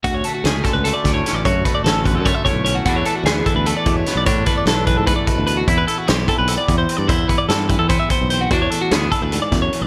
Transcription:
<<
  \new Staff \with { instrumentName = "Clean electric guitar" } { \time 7/8 \key d \lydian \tempo 4 = 149 fis'16 cis''16 a'16 fis'16 gis'8 a'16 b'16 a'16 d''8 cis''8 d''16 | cis''8 b'16 d''16 a'8 b'16 a'16 cis''16 e''16 cis''8 cis''16 fis'16 | fis'16 cis''16 a'16 fis'16 gis'8 a'16 b'16 a'16 d''8 cis''8 d''16 | cis''8 b'16 d''16 a'8 b'16 a'16 b'16 d''16 b'8 b'16 fis'16 |
e'16 b'16 a'16 fis'16 g'8 a'16 b'16 a'16 d''8 c''8 d''16 | c''8 b'16 d''16 a'8 b'16 a'16 c''16 e''16 c''8 c''16 fis'16 | fis'16 cis''16 a'16 fis'16 gis'8 a'16 b'16 a'16 d''8 cis''8 d''16 | }
  \new Staff \with { instrumentName = "Clean electric guitar" } { \time 7/8 \key d \lydian << { fis'8 a8 cis'4 a4 cis'8 | fis'8 a8 cis'4 a4 cis'8 | <e a b d'>8 a8 b4 a4 b8 | d'8 a8 b4 a4 b8 |
e'8 b8 c'4 b4 c'8 | e'8 b8 c'4 b4 c'8 | d'8 a8 b2~ b8 | } \\ { d,4. d4 a,4 | d,4. d4 a,4 | e,4. e4 b,4 | e,4. e4 b,4 |
e,4. e4 e,4 | e,4. e4 e,4 | e,4. e8 gis,8 fis,8 e,8 | } >> }
  \new Staff \with { instrumentName = "Fingered electric bass" } { \clef bass \time 7/8 \key d \lydian d,8 r8 cis,8 r16 cis,8 r16 d,8 r16 a,,16 | fis,8 r8 a,,8. fis,8 r8 b,,8. | e,8 r8 d,8 r16 d,8 r16 e,8 r16 b,,16 | a,8 r8 b,,8. gis,8 r8 d,8. |
e,8 r8 b,,8 r16 b,,8 r16 e,8 r16 g,16 | e,8 r8 g,8. e,8 r8 b,,8. | e,8 r8 d,8 r16 d,8 r16 e,8 r16 b,,16 | }
  \new DrumStaff \with { instrumentName = "Drums" } \drummode { \time 7/8 <hh bd>8 hh8 <hh sn>8 <hh bd sn>8 hh8 <hh bd sn>8 <hh sn>8 | <hh bd>8 <hh bd>8 <hh sn>8 <hh bd>8 <hh bd>8 <hh bd>8 hh8 | <hh bd>8 hh8 <hh sn>8 <hh bd>8 hh8 <hh bd>8 <hh sn>8 | <hh bd>8 <hh bd>8 <hh sn>8 <hh bd>8 <hh bd>8 <hh bd>8 hh8 |
<hh bd>8 hh8 <hh sn>8 <hh bd>8 hh8 <hh bd>8 hh8 | <hh bd>8 <hh bd>8 <hh sn>8 <hh bd>8 <hh bd>8 <hh bd>8 hh8 | <hh bd>8 hh8 <hh sn>8 <hh bd>8 hh8 <hh bd sn>8 hh8 | }
>>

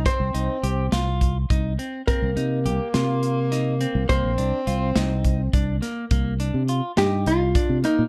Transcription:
<<
  \new Staff \with { instrumentName = "Hollow-body jazz guitar" } { \time 7/8 \key c \minor \tempo 4 = 104 c''2 r4. | bes'2.~ bes'8 | c''2. r8 | r4. g'8 f'4 ees'8 | }
  \new Staff \with { instrumentName = "Clean electric guitar" } { \time 7/8 \key c \minor c'8 ees'8 g'8 f'4 ees'8 c'8 | c'8 ees'8 g'8 f'4 ees'8 c'8 | bes8 d'8 f'8 ees'4 d'8 bes8 | bes8 d'8 f'8 ees'4 d'8 bes8 | }
  \new Staff \with { instrumentName = "Alto saxophone" } { \time 7/8 \key c \minor c'2 r4. | bes2.~ bes8 | c'2. r8 | r2. r8 | }
  \new Staff \with { instrumentName = "Fingered electric bass" } { \clef bass \time 7/8 \key c \minor r16 c,16 c,16 r16 c,8 c,4 c,8 r8 | r16 c,16 c8 c,16 r16 c4.~ c16 c,16 | c,16 bes,,16 c,16 r16 c,8 c,4 c,8 r8 | c,8. c8 r16 g,8 c,8 r16 c16 r16 bes,16 | }
  \new DrumStaff \with { instrumentName = "Drums" } \drummode { \time 7/8 <hh bd>8 hh8 hh8 <hh sn>8 <hh bd>8 <hh bd>8 hh8 | <hh bd>8 hh8 hh8 <hh sn>8 hh8 <hh sn>8 hh8 | <hh bd>8 hh8 hh8 <hh sn>8 <hh bd>8 <hh bd>8 <hh sn>8 | <hh bd>8 hh8 hh8 <hh sn>8 hh8 <hh bd>8 hh8 | }
>>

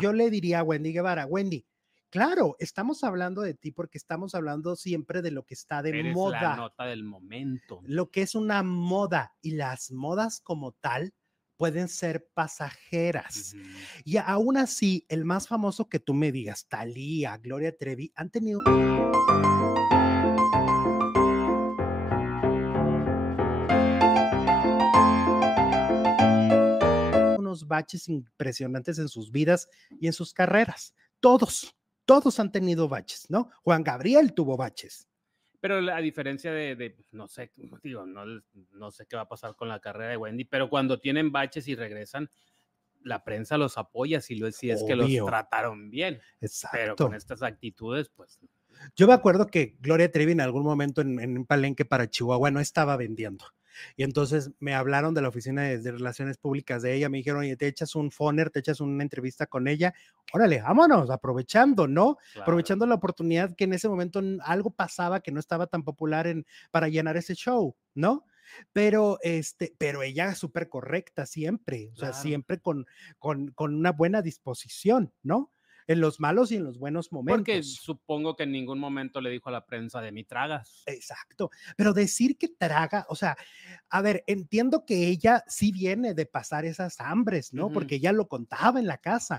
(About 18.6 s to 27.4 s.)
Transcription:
<<
  \new Staff \with { instrumentName = "Upright piano" } { \time 2/4 \key f \major \tempo 4 = 96 d'''8. c'''16 d'''16 c'''8 bes''16 | a''8. c'''16 a''16 c'''8 d'''16 | c'''2~ | c'''4. r8 |
<c'' f''>8 <f'' a''>16 <e'' g''>8 <f'' a''>8 <g'' bes''>16 | <a'' c'''>8. <e'' g''>16 <f'' a''>16 <e'' g''>8 <f'' a''>16 | <e'' g''>8 <cis'' e''>8 <bes' d''>8 <cis'' e''>8 | }
  \new Staff \with { instrumentName = "Upright piano" } { \time 2/4 \key f \major <c, c>8 <bes c' e'>8 <g,, g,>8 <bes c' e'>8 | <f,, f,>8 <a c' f'>8 <c, c>8 <a c' f'>8 | <c, c>8 <a c' f'>8 <f,, f,>8 b,,8 | <c, c>8 <d,, d,>8 <f,, f,>8 <e,, e,>8 |
<f, a>8 <a c' f'>8 c,8 <a c' f'>8 | <f, a>8 <a c' f'>8 c,8 <a c' f'>8 | <a, cis'>8 <a cis' e'>8 e,8 <a cis' e'>8 | }
>>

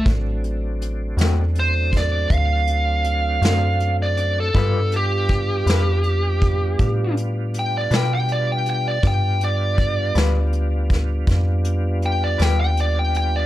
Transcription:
<<
  \new Staff \with { instrumentName = "Lead electric guitar" } { \time 12/8 \key g \major \tempo 4. = 53 r2 c''8 d''8 f''2~ f''16 d''8 a'16~ | a'8 g'2. r8 g''16 d''16 g''16 g''16 d''16 g''16 g''16 d''16 | g''8 d''4 r2 r8 g''16 d''16 g''16 g''16 d''16 g''16 g''16 d''16 | }
  \new Staff \with { instrumentName = "Clean electric guitar" } { \time 12/8 \key g \major r4. <d a c' fis'>8 r2 r8 <d a c' fis'>8 r4 | <g d' f' b'>8 r4 <g d' f' b'>8 r2 r8 <g d' f' b'>8 r4 | r4. <g d' f' b'>8 r2 r8 <g d' f' b'>8 r4 | }
  \new Staff \with { instrumentName = "Tonewheel organ" } { \time 12/8 \key g \major <fis a c' d'>1. | <g b d' f'>1. | <g b d' f'>1. | }
  \new Staff \with { instrumentName = "FM bass" } { \clef bass \time 12/8 \key g \major a,,4. e,4. d,4. fis,4. | g,4. f,4. a,4. b,4. | g,4. d,4. f,4. ees,4. | }
  \new DrumStaff \with { instrumentName = "Drums" } \drummode { \time 12/8 <hh bd>8 hh8 hh8 <hh sn>8 hh8 <hh bd sn>8 <hh bd>8 hh8 hh8 <hh sn>8 hh8 hh8 | <hh bd>8 hh8 <hh bd>8 <hh sn>8 hh8 <hh bd>8 <hh bd>8 hh8 hh8 <hh sn>8 hh8 hh8 | <hh bd>8 hh8 <hh bd>8 <hh sn>8 hh8 <hh bd sn>8 <hh bd sn>8 hh8 hh8 <hh sn>8 hh8 hh8 | }
>>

